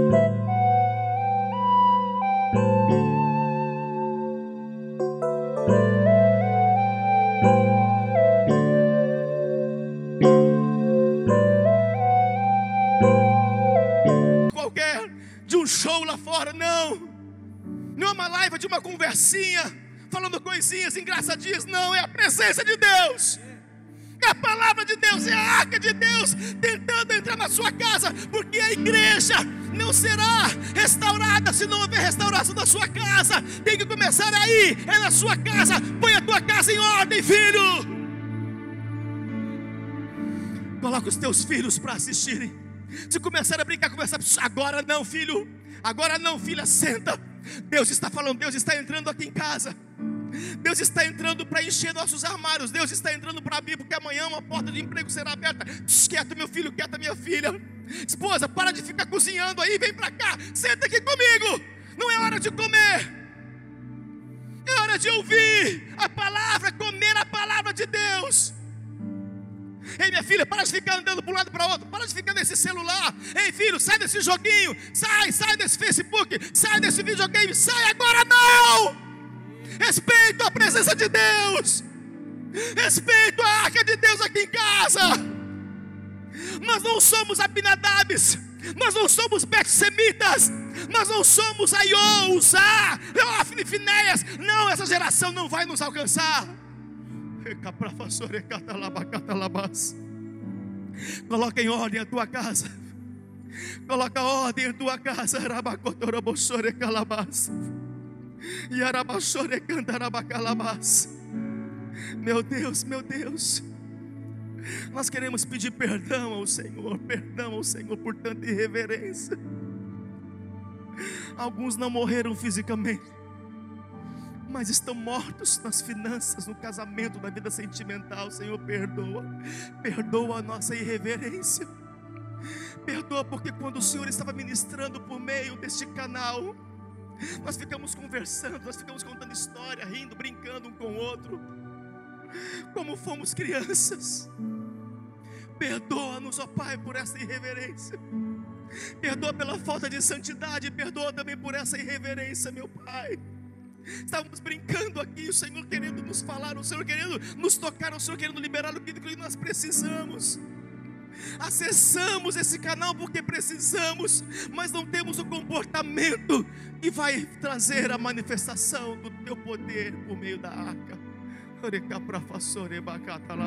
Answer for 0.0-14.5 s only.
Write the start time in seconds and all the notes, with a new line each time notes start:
Already playing: D3 A3 F#4 C5
0.09 A2 G3 B4 C5 E5
0.47 F#5
1.16 G5
1.52 B5
2.22 G5
2.53 A2 G3 B4 C5 A5
2.88 D3 A3 F#4 C5
5.00 F#4 C5
5.22 B4 E5
5.56 A4 D5
5.67 A2 G3 B4 C5
5.71 D5
6.06 E5
6.41 F#5
6.76 G5
7.42 A2 G3 B4 C5
8.15 E5
8.47 D3 A3 F#4 C5 D5
10.21 D3 A3 F#4 C5
11.26 A2 G3 B4 C5 D5
11.65 E5
11.94 G5
12.00 F#5
12.35 G5
13.01 A2 G3 B4 C5
13.75 E5
14.05 D3 A3 F#4 C5
14.10 D5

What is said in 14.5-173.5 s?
qualquer, de um show lá fora, não. Não é uma live de uma conversinha, falando coisinhas engraçadinhas, não, é a presença de Deus. É a palavra de Deus, é a arca de Deus tentando entrar na sua casa, porque a igreja não será restaurada se não houver restauração da sua casa. Tem que começar aí, é na sua casa. Põe a tua casa em ordem, filho. Coloca os teus filhos para assistirem. Se começar a brincar, começar agora não, filho. Agora não, filha, senta. Deus está falando, Deus está entrando aqui em casa. Deus está entrando para encher nossos armários. Deus está entrando para abrir, porque amanhã uma porta de emprego será aberta. Quieto, meu filho, quieta, minha filha. Esposa, para de ficar cozinhando aí, vem para cá, senta aqui comigo. Não é hora de comer, é hora de ouvir a palavra, comer a palavra de Deus. Ei, minha filha, para de ficar andando para um lado para o outro, para de ficar nesse celular. Ei, filho, sai desse joguinho, sai, sai desse Facebook, sai desse videogame, sai agora não! Respeito a presença de Deus, respeito a arca de Deus aqui em casa. Nós não somos Abinadabes, nós não somos Bet-Semitas, nós não somos Aiô, Uzá, Ofne, Finéias. Não, essa geração não vai nos alcançar. Coloca em ordem a tua casa. Coloca ordem a tua casa. Rabacotorobosore calabás. Yarabassore cantarabacalabás. Meu Deus, meu Deus. Nós queremos pedir perdão ao Senhor, perdão ao Senhor por tanta irreverência. Alguns não morreram fisicamente, mas estão mortos nas finanças, no casamento, na vida sentimental. Senhor, perdoa, perdoa a nossa irreverência. Perdoa porque quando o Senhor estava ministrando por meio deste canal, nós ficamos conversando, nós ficamos contando história, rindo, brincando um com o outro, como fomos crianças. Perdoa-nos, ó Pai, por essa irreverência. Perdoa pela falta de santidade, perdoa também por essa irreverência, meu Pai. Estávamos brincando aqui, o Senhor querendo nos falar, o Senhor querendo nos tocar, o Senhor querendo liberar o que nós precisamos. Acessamos esse canal porque precisamos, mas não temos o comportamento que vai trazer a manifestação do teu poder por meio da arca.